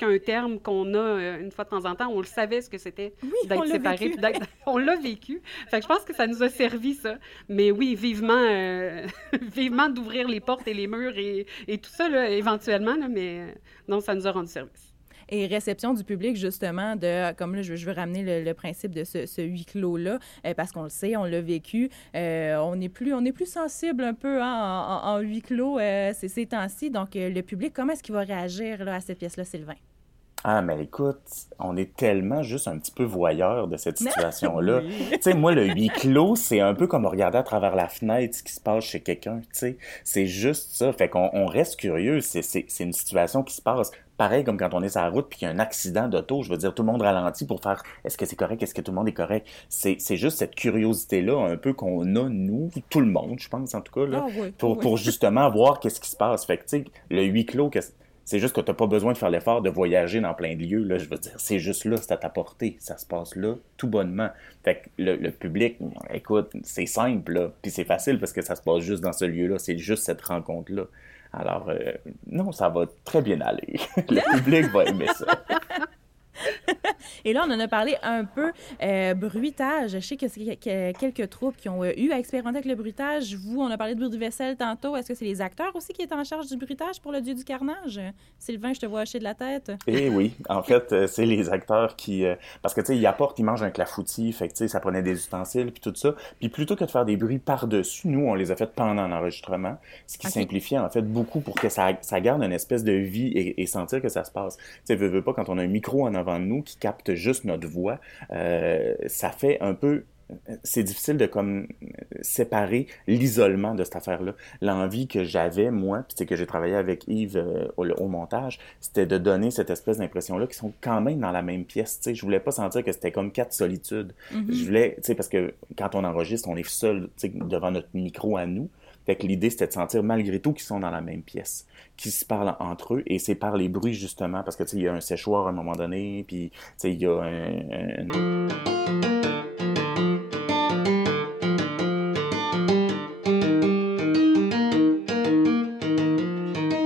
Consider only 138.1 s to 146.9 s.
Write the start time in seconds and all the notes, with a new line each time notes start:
138.13 F3
138.50 D3
138.66 F4
138.86 F3
139.02 A#3
139.23 D3
139.60 F3
139.76 D3
139.96 F3
140.33 D3
140.49 D4
140.69 F3
140.85 G3
141.06 D3
141.42 F3
141.58 D3
141.79 F3
142.15 D3
142.32 D4
142.52 F3
142.68 G3
142.89 D3
143.26 G3
143.41 D#3
143.62 G3
143.98 D#3
144.14 D#4
144.35 G3
144.51 A#3
144.72 D#3
145.08 A#3
145.24 D#3
145.45 A#3
145.81 D#3
145.97 D#3
146.18 F3
146.55 D#3
146.70 D#4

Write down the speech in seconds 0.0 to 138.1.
qu'un terme qu'on a une fois de temps en temps. On le savait ce que c'était d'être séparé, on l'a vécu. Fait que je pense que ça nous a servi ça. Mais oui, vivement, vivement d'ouvrir les portes et les murs et, et tout ça là, éventuellement. Là, mais non, ça nous a rendu service et réception du public, justement, de, comme là, je, veux ramener le, principe de ce, huis clos-là, euh, parce qu'on le sait, on l'a vécu, euh, on est plus on est plus sensible un peu hein, en, huis clos euh, ces, temps-ci. Donc, le public, comment est-ce qu'il va réagir là, à cette pièce-là, Sylvain? Ah, mais écoute, on est tellement juste un petit peu voyeur de cette situation-là. Tu sais, moi, le huis clos, c'est un peu comme regarder à travers la fenêtre ce qui se passe chez quelqu'un, tu sais. C'est juste ça. Fait qu'on on reste curieux. C'est une situation qui se passe. Pareil comme quand on est sur la route puis qu'il y a un accident d'auto, je veux dire, tout le monde ralentit pour faire est-ce que c'est correct, est-ce que tout le monde est correct. C'est juste cette curiosité-là un peu qu'on a, nous, tout le monde, je pense, en tout cas, là, ah pour, pour justement voir qu'est-ce qui se passe. Fait que, tu sais, le huis clos, c'est juste que t'as pas besoin de faire l'effort de voyager dans plein de lieux. Là, je veux dire, c'est juste là, c'est à ta portée. Ça se passe là, tout bonnement. Fait que le, public, écoute, c'est simple, là. Puis c'est facile parce que ça se passe juste dans ce lieu-là. C'est juste cette rencontre-là. Alors, euh, non, ça va très bien aller. le public va aimer ça. Et là, on en a parlé un peu euh, bruitage. Je sais que c'est quelques troupes qui ont euh, eu à expérimenter avec le bruitage. Vous, on a parlé de bruit de vaisselle tantôt. Est-ce que c'est les acteurs aussi qui étaient en charge du bruitage pour le dieu du carnage? Sylvain, je te vois hacher de la tête. Eh oui, en fait, euh, c'est les acteurs qui... parce que, tu sais, ils apportent, ils mangent un clafoutis, fait que, tu sais, ça prenait des ustensiles, puis tout ça. Puis plutôt que de faire des bruits par-dessus, nous, on les a fait pendant l'enregistrement, ce qui simplifiait, en fait, beaucoup pour que ça, ça garde une espèce de vie et, sentir que ça se passe. Tu sais, veux, veux pas, quand on a un micro en avant de nous qui capte juste notre voix, euh, ça fait un peu c'est difficile de comme séparer l'isolement de cette affaire-là. L'envie que j'avais moi, puis c'est que j'ai travaillé avec Yves euh, au, montage, c'était de donner cette espèce d'impression-là qui sont quand même dans la même pièce. Tu sais, je voulais pas sentir que c'était comme quatre solitudes. Mm-hmm. Je voulais, tu sais, parce que quand on enregistre, on est seul, tu sais, devant notre micro à nous. Fait que l'idée, c'était de sentir malgré tout qu'ils sont dans la même pièce, qu'ils se parlent entre eux, et c'est par les bruits justement, parce que tu sais, il y a un séchoir à un moment donné, puis tu sais, il y a un,